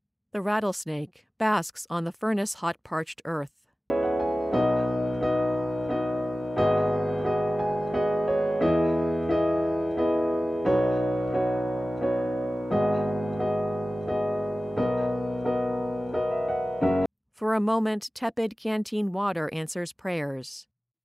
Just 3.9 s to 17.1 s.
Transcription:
Already playing: C#2 C#3 B3 E4 G#4 C#5 D#5 E5 F#5
4.03 F#5
4.19 G#5
4.51 B1 B2 B3 D#4 F#4 D#5
5.21 B3 D#4 F#4 D#5
5.89 B3 D#4 F#4 D#5
6.56 G#1 G#2 B3 F#4 G#4 D#5
7.24 B3 F#4 G#4 D#5
7.59 G#5
7.93 B3 F#4 G#4 D#5 F#5
8.28 C#5
8.60 E2 E3 B3 E4 G#4 D#5
9.29 B3 E4 G#4 D#5
9.97 B3 E4 G#4 D#5
10.65 B1 B2 B3 D#4 F#4 C#5
11.33 B3 D#4 F#4 C#5
12.01 B3 D#4 F#4 C#5
12.70 G#1 G#2 B3 F#4 G#4 D#5
13.39 B3 F#4 G#4 D#5
14.07 B3 F#4 G#4 D#5
14.77 B1 B2 B3 F#4 A#4 D#5
15.45 B3 F#4 A#4 D#5
16.13 B3 F#4 A#4 D#5
16.31 E5
16.48 F#5
16.81 F#1 F#2 C#4 F#4 A#4 E5

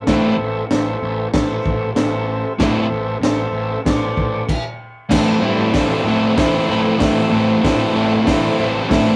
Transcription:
0.07 A1 A2 E3 A3 C4 E4 A4 C5 E5, kick, snare, crash
0.38 A1
0.71 A1 A4 C5 E5, snare, crash
1.02 A1
1.34 A1 A4 C5 E5, kick, snare, crash
1.66 A1, kick
1.95 A1 A4 C5 E5, snare, crash
2.59 A1 A2 E3 A3 C4 E4 A4 C5 E5, kick, snare, crash
2.91 A1
3.21 A1 C5, snare, crash
3.26 A4 E5
3.52 A1
3.85 A1 A4 C5 D5, kick, snare, crash
4.17 A1, kick
4.49 kick, crash
5.09 A1 A2 E3 A3 C4 E4 A4, kick, snare, crash
5.15 C5 E5
5.41 G2 A2 E3 A3 C4 E4
5.73 A1 A2 E3 A3 C4 E4 A4 C5 E5, kick, snare, open hi-hat
6.04 A1 A2 E3 A3 C4
6.09 E4
6.36 A1 A2 E3 A3 C4 E4 A4 C5, kick, snare, open hi-hat
6.41 E5
6.68 A1 A2 E3 A3 C4 E4
6.99 A1 A2 E3 A3 C4 E4 A4 C5 E5, kick, snare, open hi-hat
7.31 A1 A2 E3 A3 C4 E4
7.62 A1 A2 E3 A3 C4 E4 A4 C5 E5, kick, snare, open hi-hat
7.93 A1 A2 E3 A3 C4 E4
8.24 A1 A2 E3 A3 C4 E4 A4 C5 E5, kick, snare, open hi-hat
8.57 A1 A2 E3 A3 C4 E4
8.89 A1 A2 E3 A3 C4 E4 A4 C5 E5, kick, snare, open hi-hat

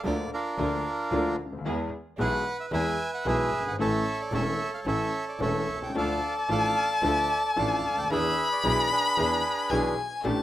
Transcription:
0.04 D2 D3 F3 A#3 D4 F4 A#4 D5
0.33 D4 F4 A#4
0.57 D2 D3 F3 A#3 D4 F4 A#4
1.11 D2 D3 F3 A#3 D4 F4 A#4
1.38 D2
1.46 C#2
1.52 D2
1.58 D#2
1.65 E2 E3 G#3 B3 E4 G#4
2.18 B1 B2 E3 G#3 B3 E4 G#4 B4 F#5
2.60 E5
2.72 E2 E3 G#3 B3 E4 G#4 B4 E5 G#5
3.14 F#5
3.25 B1 B2 E3 G#3 B3 E4 G#4 B4 E5
3.52 G1
3.60 F#1
3.67 G1 F#5
3.73 G#1
3.79 A1 A2 E3 A3 C#4 E4 A4 C#5 E5
4.21 D5
4.32 E1 E2 E3 A3 C#4 E4 A4 C#5 E5
4.74 F5
4.85 A1 A2 E3 A3 C#4 E4 A4 C#5 E5
5.29 D5
5.40 E1 E2 E3 A3 C#4 E4 A4 C#5 E5
5.68 C2
5.75 B1
5.82 C2 G5
5.89 C#2
5.95 D2 D3 F3 A3 D4 F4 A4 D5 F5 A5
6.38 D5
6.49 A1 A2 F3 A3 D4 F4 A4 D5 F5
6.92 F5
7.03 D2 D3 F3 A3 D4 F4 A4 E5
7.45 D5
7.56 A1 A2 F3 A3 D4 F4 A4 D5 F5
7.84 D2
7.91 C#2
7.97 D2 G5
8.04 D#2
8.10 E2 E3 B3 D4 E4 G#4 B4 E5 B5
8.53 D5
8.64 B1 B2 E3 B3 D4 E4 G#4 D5
8.91 D4 G#4 B4
9.17 E2 E3 B3 D4 E4 G#4
9.70 B1 B2 E3 B3 D4 E4 G#4 G#5
10.24 A1 A2 E3 A3 D4 G4 A4 A5

